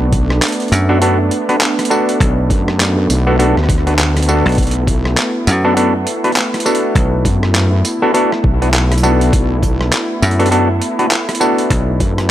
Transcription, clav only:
Already playing: B3 D4 F#4 A4
0.89 B3 D4 F#4 A4
1.02 B3 D4 F#4 A4
1.49 B3 D4 F#4 B4
1.90 B3 D4 F#4 A4
3.27 B3 D4 F#4 A4
3.39 B3 D4 F#4 A4
3.87 B3 D4 F#4 B4
4.29 B3 D4 F#4 A4
5.65 B3 D4 F#4 A4
5.77 B3 D4 F#4 A4
6.24 B3 D4 F#4 B4
6.66 B3 D4 F#4 A4
8.02 B3 D4 F#4 A4
8.14 B3 D4 F#4 A4
8.62 B3 D4 F#4 B4
9.03 B3 D4 F#4 A4
10.39 B3 D4 F#4 A4
10.51 B3 D4 F#4 A4
10.99 B3 D4 F#4 B4
11.40 B3 D4 F#4 A4

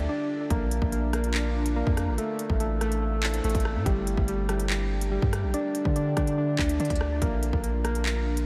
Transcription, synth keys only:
0.09 D4
0.50 A#3
0.92 A#3
1.13 A#3
1.34 A#3
1.76 A#3
2.18 A3
2.60 A3
2.82 A3
3.02 A3
3.45 A3
3.86 G3
4.29 G3
4.49 G3
4.70 G3
5.11 G3
5.54 D4
5.96 D4
6.17 D4
6.38 D4
6.80 D4
7.22 A#3
7.63 A#3
7.84 A#3
8.05 A#3

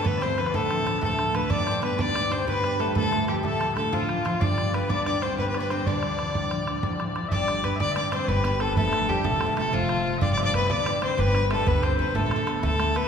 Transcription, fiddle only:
0.06 B4
0.23 C5
0.39 B4
0.55 A4
1.03 A4
1.35 B4
1.51 D5
1.83 B4
2.01 D5
2.32 C5
2.48 B4
2.80 A4
2.96 A4
3.29 G4
3.45 A4
3.77 A4
3.93 F4
4.41 D5
4.74 B4
4.90 D5
5.06 D5
5.22 C5
5.38 B4
5.49 B4
5.60 B4
5.70 C5
5.87 D5
7.32 D5
7.64 B4
7.81 D5
7.97 D5
8.13 C5
8.28 B4
8.61 A4
8.77 A4
9.09 G4
9.25 A4
9.58 A4
9.74 F4
10.22 D5
10.33 D5
10.44 D5
10.56 B4
10.71 D5
11.04 C5
11.20 B4
11.52 A4
11.67 B4
11.83 C5
12.00 B4
12.16 A4
12.64 A4
12.96 B4

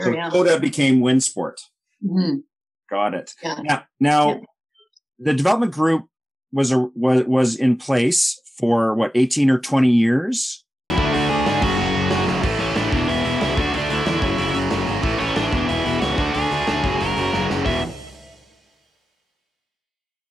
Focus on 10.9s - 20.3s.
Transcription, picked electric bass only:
10.98 D2
11.15 D2
11.31 D2
11.47 G#2
11.63 F#1
11.78 F#1
11.95 F#1
12.12 F#1
12.29 F#1
12.44 A1
12.61 A1
12.76 A1
12.92 E1
13.10 E1
13.25 E1
13.42 C#2
13.58 D2
13.74 D2
13.90 D2
14.06 E2
14.22 F#1
14.39 F#1
14.56 F#1
14.72 F#1
14.88 G#1
15.04 A1
15.20 A1
15.37 A1
15.53 E1
15.70 E1
15.87 E1
16.01 C#2
16.18 D2
16.36 D2
16.51 D2
16.69 D2
16.84 F#1
17.01 F#1
17.17 F#1
17.35 F#1
17.51 F#1
17.66 E1

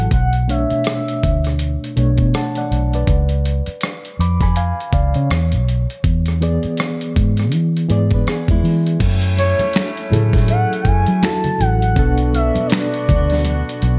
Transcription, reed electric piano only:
Already playing: F#3 E4 F#4 A4
0.48 B2 A3 D4 C#5
1.96 B2 A3 D4 C#5
2.35 F#5 A5
2.58 D5 F#5
2.95 B4 D5
4.20 B5 D6
4.42 G#5 B5
4.57 F5 G#5
4.93 D5 F5
5.16 C#5
6.40 E3 B3 G#4 D5
7.89 E3 B3 G#4 D5
10.10 F#3 E4 G#4 A4
11.22 F#3 E4 F#4 A4
11.96 B2 B3 D4 A4

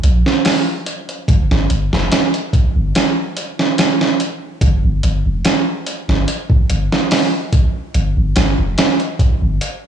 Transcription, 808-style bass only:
0.03 A#1
1.28 G1
1.51 G1
1.70 G1
1.93 F1
2.76 G1
4.61 G1
4.84 G1
5.04 G1
5.25 F1
6.08 G1
6.70 G1
7.94 G1
8.17 G1
8.36 G1
8.59 F1
9.42 G1

